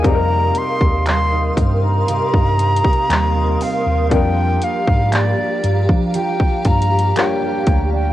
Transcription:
Already playing: steel-string acoustic guitar F3 A#3 D#4, ambient pad A#4 F5
0.02 tine electric piano F2, steel-string acoustic guitar C3 G4, grand piano G3 A#3 C4, flute A#5, ambient pad C6 D#6, kick, closed hi-hat
0.07 grand piano D#4 G#4
0.15 grand piano A#4
0.30 steel-string acoustic guitar D#4
0.55 steel-string acoustic guitar C4, flute C6, closed hi-hat
0.81 tine electric piano D#2, steel-string acoustic guitar G4, kick
1.06 steel-string acoustic guitar G3, flute C6, clap, closed hi-hat
1.32 steel-string acoustic guitar D#4
1.57 tine electric piano G2, steel-string acoustic guitar C4, kick, closed hi-hat
1.83 steel-string acoustic guitar D#4, flute A#5
2.08 tine electric piano G2, steel-string acoustic guitar C3 G4, closed hi-hat
2.34 tine electric piano G2, steel-string acoustic guitar D#4, kick
2.59 steel-string acoustic guitar C4, closed hi-hat
2.76 closed hi-hat
2.84 steel-string acoustic guitar G4, kick
2.93 closed hi-hat
3.10 tine electric piano D#2, steel-string acoustic guitar G3, clap, closed hi-hat
3.35 steel-string acoustic guitar D#4
3.61 steel-string acoustic guitar C4, flute F5, open hi-hat
3.86 tine electric piano D#2, steel-string acoustic guitar D#4
4.09 tine electric piano F2, steel-string acoustic guitar F3 G4, grand piano G3 A#3 D4, ambient pad G4 F5 A#5, kick, closed hi-hat
4.13 grand piano F4 A#4, flute G5
4.37 steel-string acoustic guitar D4
4.62 steel-string acoustic guitar A#3, flute F5, closed hi-hat
4.87 tine electric piano G#2, steel-string acoustic guitar G4, kick
5.13 steel-string acoustic guitar A#3, flute D5, clap, closed hi-hat
5.38 steel-string acoustic guitar D4
5.64 tine electric piano G2, steel-string acoustic guitar A#3, closed hi-hat
5.89 tine electric piano F3, steel-string acoustic guitar D4, kick
6.14 steel-string acoustic guitar F3 G4, flute G5, closed hi-hat
6.40 steel-string acoustic guitar D4, kick
6.65 tine electric piano G2, steel-string acoustic guitar A#3, flute A#5, kick, closed hi-hat
6.82 closed hi-hat
6.91 steel-string acoustic guitar G4
6.99 closed hi-hat
7.16 grand piano G3 A#3 D4 F4 C#5, steel-string acoustic guitar A#3, flute G5, clap, closed hi-hat
7.42 steel-string acoustic guitar D4
7.67 tine electric piano D2, steel-string acoustic guitar A#3, kick, closed hi-hat
7.93 steel-string acoustic guitar D4, flute G5

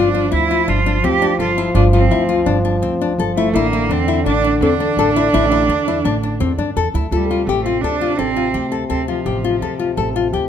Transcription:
Already playing: upright bass G1, french horn F3, cello D4
0.15 nylon-string guitar F4
0.32 upright bass D2, nylon-string guitar E4, cello E4
0.51 nylon-string guitar F4
0.68 upright bass G1, nylon-string guitar D4, cello F4
0.86 nylon-string guitar D4
1.03 upright bass D2, nylon-string guitar C4, cello G4
1.22 nylon-string guitar D4
1.39 upright bass G1, cello F4, nylon-string guitar A4
1.58 nylon-string guitar E4
1.75 upright bass G1, cello D4, nylon-string guitar F4
1.93 cello C4, nylon-string guitar F4
2.11 upright bass D2, nylon-string guitar E4
2.29 nylon-string guitar F4
2.46 upright bass G1, nylon-string guitar D4
2.65 nylon-string guitar D4
2.82 upright bass D2, nylon-string guitar C4
3.01 nylon-string guitar D4
3.18 upright bass G1, nylon-string guitar A4
3.36 cello A3, nylon-string guitar E4
3.53 upright bass A1, french horn D3, cello A#3, kalimba E4, nylon-string guitar E4
3.73 nylon-string guitar E4
3.89 upright bass E2, cello C4, nylon-string guitar D4
4.08 nylon-string guitar E4
4.25 upright bass A1, cello D4, nylon-string guitar D4
4.44 nylon-string guitar D4
4.61 upright bass E2, nylon-string guitar C4, cello D4, kalimba A4
4.80 nylon-string guitar D4
4.97 upright bass A1, nylon-string guitar A4
5.16 nylon-string guitar E4
5.34 upright bass A1, nylon-string guitar E4
5.52 nylon-string guitar E4
5.69 upright bass E2, nylon-string guitar D4
5.88 nylon-string guitar E4
6.05 upright bass A1, nylon-string guitar D4
6.23 nylon-string guitar D4
6.40 upright bass E2, nylon-string guitar C4
6.58 upright bass G2, nylon-string guitar D4
6.76 upright bass E2, nylon-string guitar A4
6.94 upright bass D2, nylon-string guitar E4
7.11 upright bass D2, french horn C3, cello G3, kalimba F4, nylon-string guitar A4
7.26 kalimba A4
7.31 nylon-string guitar F4
7.47 upright bass A1, cello A3, nylon-string guitar G4
7.64 cello C4, nylon-string guitar F4
7.82 upright bass D2, cello D4, nylon-string guitar A4
8.01 nylon-string guitar F4
8.18 upright bass A1, cello C4, nylon-string guitar A4
8.36 nylon-string guitar F4
8.54 upright bass D2, nylon-string guitar G4
8.72 nylon-string guitar A4
8.90 upright bass D2, cello C4, nylon-string guitar A4
9.08 cello F3, nylon-string guitar F4
9.26 upright bass A1, nylon-string guitar G4
9.44 nylon-string guitar F4
9.61 upright bass D2, nylon-string guitar A4
9.79 nylon-string guitar F4
9.97 upright bass A1, kalimba G4, nylon-string guitar A4
10.13 nylon-string guitar F4, kalimba C5
10.33 upright bass D2, nylon-string guitar G4

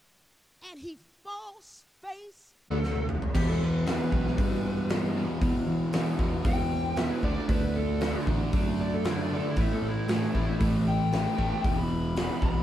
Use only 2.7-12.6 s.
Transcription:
Already playing: picked electric bass D2, lead electric guitar A4
2.84 snare
2.96 high tom
3.09 mid tom
3.22 floor tom
3.34 picked electric bass E2, overdriven electric guitar E2 B2 E3, lead electric guitar G4, kick, crash
3.48 lead electric guitar A4
3.63 lead electric guitar B4
3.87 overdriven electric guitar E2 B2 E3, lead electric guitar B4, snare, open hi-hat
4.12 picked electric bass B1, overdriven electric guitar E2 B2 E3, kick
4.27 snare
4.38 overdriven electric guitar E2 B2 E3, picked electric bass G2, kick, open hi-hat
4.90 overdriven electric guitar E2 B2 E3, snare, open hi-hat
5.16 overdriven electric guitar E2 B2 E3
5.41 overdriven electric guitar E2 B2 E3, picked electric bass E2, kick, open hi-hat
5.67 picked electric bass E3
5.93 overdriven electric guitar E2 B2 E3, snare, open hi-hat
6.19 overdriven electric guitar E2 B2 E3, picked electric bass E2, kick
6.44 picked electric bass E2, overdriven electric guitar E2 B2 E3, lead electric guitar G5, kick, open hi-hat
6.96 overdriven electric guitar E2 B2 E3, lead electric guitar E5, snare, open hi-hat
7.11 lead electric guitar B4
7.23 picked electric bass D2, overdriven electric guitar D3 A3 D4, lead electric guitar D5, kick
7.48 picked electric bass D2, overdriven electric guitar D3 A3 D4, lead electric guitar B4, kick, open hi-hat
7.76 lead electric guitar A4
8.01 overdriven electric guitar D3 A3 D4, snare, open hi-hat
8.27 picked electric bass A1, overdriven electric guitar D3 A3 D4, kick
8.53 picked electric bass F#2, overdriven electric guitar D3 A3 D4, kick, open hi-hat
8.81 lead electric guitar D5
8.94 lead electric guitar A4
9.05 overdriven electric guitar D3 A3 D4, lead electric guitar E4, snare, open hi-hat
9.22 lead electric guitar D5
9.31 overdriven electric guitar D3 A3 D4, lead electric guitar A4
9.48 lead electric guitar E4
9.56 picked electric bass A1, overdriven electric guitar A2 E3 A3, kick, open hi-hat
9.60 lead electric guitar E5
9.73 lead electric guitar A4
9.82 picked electric bass A2
9.87 lead electric guitar E4
10.08 overdriven electric guitar A2 E3 A3, lead electric guitar E4, snare, open hi-hat
10.35 picked electric bass A1, overdriven electric guitar A2 E3 A3, kick
10.60 picked electric bass A1, overdriven electric guitar A2 E3 A3, kick, open hi-hat
10.88 lead electric guitar G5
11.13 overdriven electric guitar A2 E3 A3, snare, open hi-hat
11.38 picked electric bass A1, overdriven electric guitar A2 E3 A3, kick
11.64 picked electric bass E1, overdriven electric guitar E2 B2 E3, lead electric guitar G5, kick, open hi-hat
11.77 lead electric guitar B5
12.16 overdriven electric guitar E2 B2 E3, snare, open hi-hat
12.42 picked electric bass B1, overdriven electric guitar E2 B2 E3, lead electric guitar B5, kick

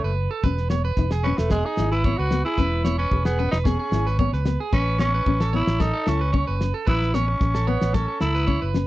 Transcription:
Already playing: tenor saxophone A3
0.04 fingered electric bass F#1, clean electric guitar B4
0.31 clean electric guitar A4
0.44 fingered electric bass E1, steel-string acoustic guitar C#4, clean electric guitar B4, kick, snare
0.57 snare
0.70 steel-string acoustic guitar B3, clean electric guitar C#5, snare
0.85 clean electric guitar B4
0.96 fingered electric bass E1, steel-string acoustic guitar D#4, kick, snare
1.11 clean electric guitar G#4, snare
1.23 tenor saxophone C#4, steel-string acoustic guitar C#4, clean electric guitar B4
1.38 fingered electric bass E1, tenor saxophone A3, snare
1.50 tenor saxophone G#3, steel-string acoustic guitar B3, clean electric guitar G#4, kick, snare
1.66 tenor saxophone D#4, clean electric guitar G#4
1.77 fingered electric bass G#1, steel-string acoustic guitar E4, snare
1.91 tenor saxophone E4, clean electric guitar B4, snare
2.04 steel-string acoustic guitar B3, clean electric guitar C#5, kick
2.17 fingered electric bass C#2, tenor saxophone F#4, clean electric guitar B4
2.31 steel-string acoustic guitar B3, snare
2.45 tenor saxophone E4, clean electric guitar G#4
2.57 fingered electric bass E1, steel-string acoustic guitar C#4, clean electric guitar B4, kick, snare
2.85 steel-string acoustic guitar B3, clean electric guitar C#5, snare
2.98 tenor saxophone C#4, clean electric guitar B4
3.11 fingered electric bass E1, steel-string acoustic guitar G#4, kick
3.25 tenor saxophone B3, clean electric guitar G#4, snare
3.39 steel-string acoustic guitar C#4, clean electric guitar B4
3.51 fingered electric bass E1, tenor saxophone D#4, snare
3.64 steel-string acoustic guitar B3, tenor saxophone C#4, clean electric guitar G#4, kick, snare
3.79 clean electric guitar G#4
3.92 fingered electric bass G#1, steel-string acoustic guitar E4, snare
4.06 clean electric guitar B4, snare
4.19 steel-string acoustic guitar B3, clean electric guitar C#5, kick
4.33 fingered electric bass C#2, clean electric guitar B4, snare
4.45 steel-string acoustic guitar B3, snare
4.60 clean electric guitar G#4
4.73 fingered electric bass A1, steel-string acoustic guitar C#4, tenor saxophone C#4, clean electric guitar B4, kick, snare
4.99 steel-string acoustic guitar B3, tenor saxophone C#4, clean electric guitar C#5, snare
5.14 clean electric guitar B4
5.26 fingered electric bass A1, steel-string acoustic guitar C#4, kick
5.40 clean electric guitar A4, snare
5.53 steel-string acoustic guitar B3, tenor saxophone E4, clean electric guitar C#5
5.67 fingered electric bass A1, snare
5.80 steel-string acoustic guitar A3, tenor saxophone D#4, clean electric guitar A4, kick, snare
5.94 clean electric guitar A4
6.07 fingered electric bass C#2, tenor saxophone C#4, steel-string acoustic guitar E4, snare
6.21 clean electric guitar B4
6.33 steel-string acoustic guitar C#4, clean electric guitar C#5, kick
6.47 fingered electric bass F#1, clean electric guitar B4
6.61 steel-string acoustic guitar C#4, snare
6.74 clean electric guitar A4
6.87 fingered electric bass A1, tenor saxophone E4, clean electric guitar B4, muted steel-string acoustic guitar stroke, kick
7.02 snare
7.14 steel-string acoustic guitar B3, tenor saxophone C#4, clean electric guitar C#5, snare
7.28 muted clean electric guitar stroke
7.40 fingered electric bass A1, steel-string acoustic guitar C#4, kick, snare
7.55 clean electric guitar A4, snare
7.67 steel-string acoustic guitar B3, tenor saxophone B3, clean electric guitar C#5
7.81 fingered electric bass A1, snare
7.94 steel-string acoustic guitar A3, tenor saxophone C#4, clean electric guitar A4, kick, snare
8.08 clean electric guitar A4
8.21 fingered electric bass C#2, tenor saxophone E4, steel-string acoustic guitar E4, snare
8.35 clean electric guitar B4, snare
8.47 steel-string acoustic guitar C#4, clean electric guitar C#5, kick
8.62 fingered electric bass F#1, clean electric guitar B4
8.74 steel-string acoustic guitar C#4, snare

